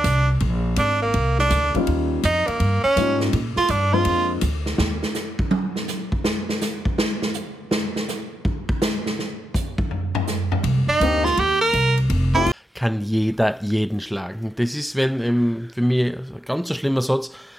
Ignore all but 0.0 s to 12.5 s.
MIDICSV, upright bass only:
0, 0, Header, 1, 3, 480
1, 0, Start_track
1, 0, Tempo, 365631
1, 532, Time_signature, 4, 2, 24, 8
1, 16435, End_track
2, 0, Start_track
2, 0, Title_t, "Upright bass"
2, 0, Program_c, 0, 32
2, 51, Note_on_c, 0, 36, 76
2, 516, Note_off_c, 0, 36, 0
2, 532, Note_on_c, 0, 34, 82
2, 997, Note_off_c, 0, 34, 0
2, 1012, Note_on_c, 0, 32, 80
2, 1477, Note_off_c, 0, 32, 0
2, 1495, Note_on_c, 0, 36, 78
2, 1958, Note_off_c, 0, 36, 0
2, 1974, Note_on_c, 0, 38, 79
2, 2265, Note_off_c, 0, 38, 0
2, 2454, Note_on_c, 0, 39, 85
2, 2917, Note_off_c, 0, 39, 0
2, 2933, Note_on_c, 0, 41, 83
2, 3224, Note_off_c, 0, 41, 0
2, 3408, Note_on_c, 0, 43, 69
2, 3701, Note_off_c, 0, 43, 0
2, 3888, Note_on_c, 0, 44, 76
2, 4354, Note_off_c, 0, 44, 0
2, 4367, Note_on_c, 0, 46, 80
2, 4661, Note_off_c, 0, 46, 0
2, 4839, Note_on_c, 0, 43, 75
2, 5310, Note_off_c, 0, 43, 0
2, 5319, Note_on_c, 0, 41, 77
2, 5790, Note_off_c, 0, 41, 0
2, 5798, Note_on_c, 0, 38, 78
2, 6269, Note_off_c, 0, 38, 0
2, 6277, Note_on_c, 0, 39, 84
2, 6576, Note_off_c, 0, 39, 0
2, 13959, Note_on_c, 0, 36, 77
2, 14257, Note_off_c, 0, 36, 0
2, 14443, Note_on_c, 0, 38, 80
2, 14911, Note_off_c, 0, 38, 0
2, 14930, Note_on_c, 0, 39, 76
2, 15395, Note_off_c, 0, 39, 0
2, 15401, Note_on_c, 0, 36, 77
2, 15870, Note_off_c, 0, 36, 0
2, 15879, Note_on_c, 0, 29, 85
2, 16349, Note_off_c, 0, 29, 0
2, 16360, Note_on_c, 0, 33, 82
2, 16435, Note_off_c, 0, 33, 0
2, 16435, End_track
3, 0, Start_track
3, 0, Title_t, "Muted upright bass strokes"
3, 2288, Note_on_c, 9, 29, 36
3, 2420, Note_off_c, 9, 29, 0
3, 3249, Note_on_c, 9, 29, 35
3, 3380, Note_off_c, 9, 29, 0
3, 3727, Note_on_c, 9, 29, 38
3, 3858, Note_off_c, 9, 29, 0
3, 4678, Note_on_c, 9, 29, 39
3, 4810, Note_off_c, 9, 29, 0
3, 14268, Note_on_c, 9, 29, 37
3, 14399, Note_off_c, 9, 29, 0
3, 16435, End_track
0, 0, End_of_file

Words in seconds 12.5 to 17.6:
kann jeder jeden schlagen. Das ist, wenn ähm, für mich ein ganz so schlimmer Satz,